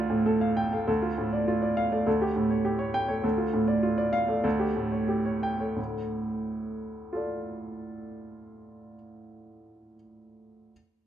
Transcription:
grand piano
Already playing: D2 F4 A4 D5
0.10 A2
0.26 A4
0.41 F5
0.57 G5
0.73 A3 F5
0.87 D2 A4
1.02 F4
1.18 A2
1.33 D5
1.48 F4
1.62 D5
1.77 F5
1.92 A3 D5
2.06 D2 A4
2.22 G4
2.36 A2
2.50 C#5
2.65 G4
2.79 C#5
2.94 G5
3.08 A3 C#5
3.24 D2 A4
3.38 F4
3.53 A2
3.68 D5
3.83 F4
3.98 D5
4.13 F5
4.28 A3 D5
4.44 D2 A4
4.60 G4
4.76 A2
4.92 C#5
5.08 G4
5.26 C#5
5.43 G5
5.60 A3 C#5
5.76 D2 A2
7.13 F4 A4 D5

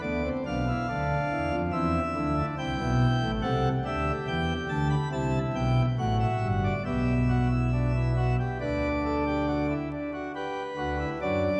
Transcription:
pipe organ
0.02 D2 D3 B3 D5
0.24 C4
0.46 B1 B2 D4 F5
0.68 E4
0.89 D2 D3 D4
1.31 E2 E3
1.52 F2 F3
1.72 E2 E3 C4 E5
2.15 D2 D3 E4
2.37 D4
2.58 C2 C3 E4 G5
2.80 B1 B2
3.22 A1 A2
3.42 C2 C3 A4 F#5
3.85 D2 D3 G4 E5
4.27 E2 E3 G5
4.69 D2 D3 A5
4.90 B5
5.12 C2 C3 E4 A5
5.54 B1 B2 G5
5.99 A1 A2 F#4 F#5
6.20 E5
6.41 G1 G2
6.64 D5
6.85 B1 B2 G4 E5
7.29 F#4
7.51 E4
7.73 D4
7.95 E4
8.17 F#4
8.39 G4
8.60 D2 D3 B4 D5
9.05 A4
9.27 G4
9.48 F#4
9.70 E4
9.92 D4
10.13 F#4
10.35 G4 B4
10.77 D2 D3 F#4
10.99 E4
11.21 F#2 F#3 D4 D5

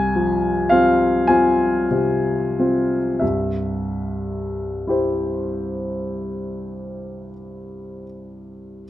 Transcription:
grand piano
Already playing: C2 G#5
0.16 F3
0.69 C4 F4 F5
1.27 C4 F4 G#5
1.91 C3
2.59 C4 F4
3.19 C2 G2 E5
4.87 E4 G4 C5

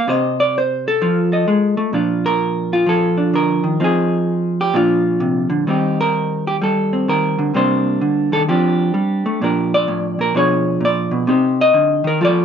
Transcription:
hollow-body jazz guitar
Already playing: F5
0.07 C3 C4 G4 C5 D#5
0.40 D5
0.58 C5
0.88 A4
1.02 F3 F4
1.32 A4 D#5
1.48 G#3
1.77 A3
1.93 A#2 F3 D4 F4
2.26 A#4
2.73 F4
2.86 F3 A4
3.18 D4
3.34 D3 A#4
3.64 D#3
3.80 F3 C4 D#4
3.84 G#4
4.61 G4
4.74 A#2 F3 D4 F4
5.20 C3
5.50 D3
5.67 D#3 G3 C4 D#4 G4
6.01 A#4
6.47 G4
6.62 G3 A4
6.93 C4
7.08 D#3 A#4
7.39 D3
7.54 C3 G3 A#3 D4 C5
8.01 D3
8.32 D#3 A4
8.48 F3 C4 D4 G4
8.94 G3
9.26 A3
9.41 A#2 F3 D4 G4 A#4
9.74 D5
9.88 A2
10.19 A#2 A#4
10.34 B2 F3 D4 G#4 C#5
10.81 A#2
10.85 D5
11.11 B2
11.27 C3 C4 D#4 G4 C5
11.61 D#5
11.74 D3
12.04 D#3 A#4
12.21 F3 F4 A4 D5

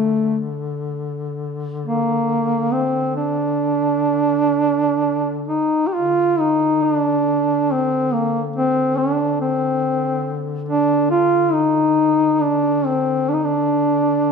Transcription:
duduk
Already playing: D3 A3
1.87 A#3
2.72 C4
3.16 D4
5.48 D#4
5.87 G4
5.94 D3 F4
6.39 D#4
6.83 D4
7.72 C4
8.13 A#3
8.56 C4
8.98 D4
9.41 C4
10.69 D4
11.11 F4
11.53 D#4
12.41 D4
12.86 C4
13.29 D4
13.33 D#4
13.44 D4

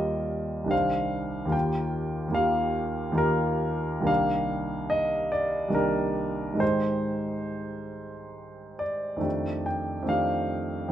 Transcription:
grand piano
Already playing: D#2 G3 F4 G4 A#4 D5 D#5
0.64 C2 D#3 D4
0.69 G4 C5 F5
1.45 D#2 D#3
1.49 A#3 F4 G4 G5
2.28 D#2 D#3
2.32 A#3 F4 G4 F5
3.12 D#2 D#3 A#3
3.16 F4 G4 A#4
4.00 C2 D#3 A#3
4.05 D4 G4 F5
4.90 D#5
5.32 D5
5.68 C2 D#3 A#3
5.73 D4 G4 A#4
6.53 G#2 D#3 G#3
6.58 D#4 G4 C5
8.79 D5
9.16 F2 D#3 A3
9.21 D4 G4
9.66 G5
10.03 F2 D#3 A3
10.07 D4 G4 F5
10.88 F2

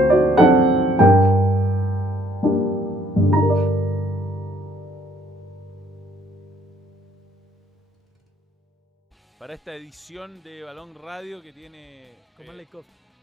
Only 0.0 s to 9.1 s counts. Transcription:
upright piano
Already playing: D2 C4 F#4 A4 C5
0.10 F#4 D5
0.37 F#3 C4 D4 A4 F#5
0.99 G2 A#4 G5
2.43 G3 A#3 D4
3.16 G2
3.23 D3
3.29 G3 A#5
3.36 D4
3.42 A#4
3.50 D5

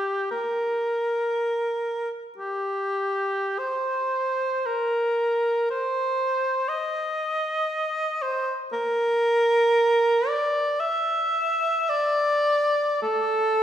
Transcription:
cor anglais
Already playing: G4
0.31 A#4
2.38 G4
3.59 C5
4.66 A#4
5.70 C5
6.69 D#5
8.22 C5
8.73 A#4
10.28 D5
10.80 E5
11.89 D5
13.02 A4

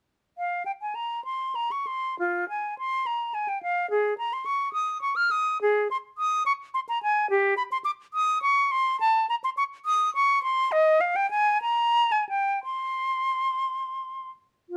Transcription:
flute
0.38 F5
0.66 G5
0.82 G#5
0.95 A#5
1.25 C6
1.55 A#5
1.71 C#6
1.87 C6
2.19 F4
2.49 G#5
2.78 C6
3.06 A#5
3.34 G#5
3.48 G5
3.63 F5
3.90 G#4
4.18 A#5
4.33 C6
4.46 C#6
4.73 D#6
5.01 C#6
5.16 F6
5.31 D#6
5.62 G#4
5.91 C6
6.18 D#6
6.46 C#6
6.74 C6
6.89 A#5
7.03 G#5
7.30 G4
7.57 B5
7.72 C6
7.85 D6
8.14 D#6
8.42 C#6
8.71 C6
9.00 A5
9.30 A#5
9.44 C6
9.57 C#6
9.85 D#6
10.15 C#6
10.43 C6
10.72 D#5
11.01 F5
11.16 G5
11.31 G#5
11.62 A#5
12.12 G#5
12.29 G5
12.64 C6
14.69 F4

